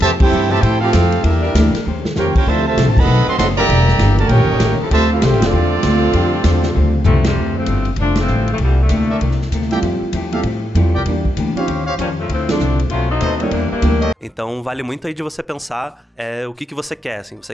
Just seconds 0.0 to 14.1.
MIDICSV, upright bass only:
0, 0, Header, 1, 3, 480
1, 0, Start_track
1, 0, Key_signature, -1, "minor"
1, 0, Tempo, 307062
1, 19, Time_signature, 4, 2, 24, 8
1, 22083, End_track
2, 0, Start_track
2, 0, Title_t, "Upright bass"
2, 0, Program_c, 0, 32
2, 13, Note_on_c, 0, 41, 99
2, 481, Note_off_c, 0, 41, 0
2, 494, Note_on_c, 0, 43, 99
2, 961, Note_off_c, 0, 43, 0
2, 974, Note_on_c, 0, 45, 91
2, 1441, Note_off_c, 0, 45, 0
2, 1460, Note_on_c, 0, 41, 101
2, 1924, Note_off_c, 0, 41, 0
2, 1935, Note_on_c, 0, 40, 88
2, 2400, Note_off_c, 0, 40, 0
2, 2412, Note_on_c, 0, 38, 98
2, 2695, Note_off_c, 0, 38, 0
2, 2909, Note_on_c, 0, 39, 89
2, 3367, Note_off_c, 0, 39, 0
2, 3386, Note_on_c, 0, 41, 94
2, 3662, Note_off_c, 0, 41, 0
2, 3852, Note_on_c, 0, 38, 90
2, 4317, Note_off_c, 0, 38, 0
2, 4336, Note_on_c, 0, 36, 107
2, 4484, Note_off_c, 0, 36, 0
2, 4484, Note_on_c, 0, 33, 64
2, 4636, Note_off_c, 0, 33, 0
2, 4646, Note_on_c, 0, 29, 74
2, 4797, Note_off_c, 0, 29, 0
2, 4812, Note_on_c, 0, 35, 97
2, 5093, Note_off_c, 0, 35, 0
2, 5292, Note_on_c, 0, 30, 94
2, 5756, Note_off_c, 0, 30, 0
2, 5767, Note_on_c, 0, 28, 91
2, 6220, Note_off_c, 0, 28, 0
2, 6229, Note_on_c, 0, 31, 101
2, 6703, Note_off_c, 0, 31, 0
2, 6709, Note_on_c, 0, 34, 92
2, 6885, Note_off_c, 0, 34, 0
2, 6885, Note_on_c, 0, 31, 59
2, 7045, Note_off_c, 0, 31, 0
2, 7057, Note_on_c, 0, 27, 72
2, 7182, Note_off_c, 0, 27, 0
2, 7191, Note_on_c, 0, 33, 91
2, 7479, Note_off_c, 0, 33, 0
2, 7671, Note_on_c, 0, 38, 94
2, 8142, Note_off_c, 0, 38, 0
2, 8154, Note_on_c, 0, 36, 103
2, 8316, Note_off_c, 0, 36, 0
2, 8316, Note_on_c, 0, 33, 66
2, 8461, Note_off_c, 0, 33, 0
2, 8471, Note_on_c, 0, 29, 73
2, 8624, Note_off_c, 0, 29, 0
2, 8643, Note_on_c, 0, 40, 91
2, 9107, Note_off_c, 0, 40, 0
2, 9113, Note_on_c, 0, 38, 100
2, 9581, Note_off_c, 0, 38, 0
2, 9593, Note_on_c, 0, 41, 95
2, 10061, Note_off_c, 0, 41, 0
2, 10068, Note_on_c, 0, 40, 97
2, 10538, Note_off_c, 0, 40, 0
2, 10570, Note_on_c, 0, 38, 93
2, 11025, Note_off_c, 0, 38, 0
2, 11034, Note_on_c, 0, 36, 89
2, 11497, Note_off_c, 0, 36, 0
2, 11506, Note_on_c, 0, 38, 77
2, 11971, Note_off_c, 0, 38, 0
2, 11981, Note_on_c, 0, 31, 84
2, 12454, Note_off_c, 0, 31, 0
2, 12463, Note_on_c, 0, 29, 77
2, 12935, Note_off_c, 0, 29, 0
2, 12955, Note_on_c, 0, 33, 88
2, 13412, Note_off_c, 0, 33, 0
2, 13421, Note_on_c, 0, 36, 91
2, 13895, Note_off_c, 0, 36, 0
2, 13907, Note_on_c, 0, 38, 93
2, 14379, Note_off_c, 0, 38, 0
2, 14392, Note_on_c, 0, 36, 87
2, 14857, Note_off_c, 0, 36, 0
2, 14866, Note_on_c, 0, 38, 84
2, 15339, Note_off_c, 0, 38, 0
2, 15350, Note_on_c, 0, 41, 88
2, 15632, Note_off_c, 0, 41, 0
2, 15828, Note_on_c, 0, 40, 96
2, 16301, Note_off_c, 0, 40, 0
2, 16310, Note_on_c, 0, 45, 79
2, 16782, Note_off_c, 0, 45, 0
2, 16797, Note_on_c, 0, 41, 92
2, 16942, Note_off_c, 0, 41, 0
2, 16942, Note_on_c, 0, 40, 61
2, 17108, Note_off_c, 0, 40, 0
2, 17118, Note_on_c, 0, 36, 67
2, 17266, Note_off_c, 0, 36, 0
2, 17275, Note_on_c, 0, 40, 83
2, 17746, Note_off_c, 0, 40, 0
2, 17772, Note_on_c, 0, 38, 89
2, 18048, Note_off_c, 0, 38, 0
2, 18248, Note_on_c, 0, 39, 77
2, 18714, Note_off_c, 0, 39, 0
2, 18730, Note_on_c, 0, 41, 91
2, 19195, Note_off_c, 0, 41, 0
2, 19218, Note_on_c, 0, 38, 78
2, 19680, Note_off_c, 0, 38, 0
2, 19696, Note_on_c, 0, 36, 89
2, 20149, Note_off_c, 0, 36, 0
2, 20159, Note_on_c, 0, 35, 76
2, 20631, Note_off_c, 0, 35, 0
2, 20646, Note_on_c, 0, 39, 88
2, 21112, Note_off_c, 0, 39, 0
2, 21122, Note_on_c, 0, 40, 88
2, 21410, Note_off_c, 0, 40, 0
2, 21602, Note_on_c, 0, 38, 89
2, 22075, Note_off_c, 0, 38, 0
2, 22083, End_track
3, 0, Start_track
3, 0, Title_t, "Muted upright bass strokes"
3, 2732, Note_on_c, 9, 29, 44
3, 2888, Note_off_c, 9, 29, 0
3, 3676, Note_on_c, 9, 29, 41
3, 3832, Note_off_c, 9, 29, 0
3, 5110, Note_on_c, 9, 29, 40
3, 5266, Note_off_c, 9, 29, 0
3, 7504, Note_on_c, 9, 29, 41
3, 7661, Note_off_c, 9, 29, 0
3, 15642, Note_on_c, 9, 29, 44
3, 15798, Note_off_c, 9, 29, 0
3, 18057, Note_on_c, 9, 29, 42
3, 18214, Note_off_c, 9, 29, 0
3, 21444, Note_on_c, 9, 29, 44
3, 21601, Note_off_c, 9, 29, 0
3, 22083, End_track
0, 0, End_of_file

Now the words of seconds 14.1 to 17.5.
Então vale muito aí de você pensar é, o que, que você quer, assim, você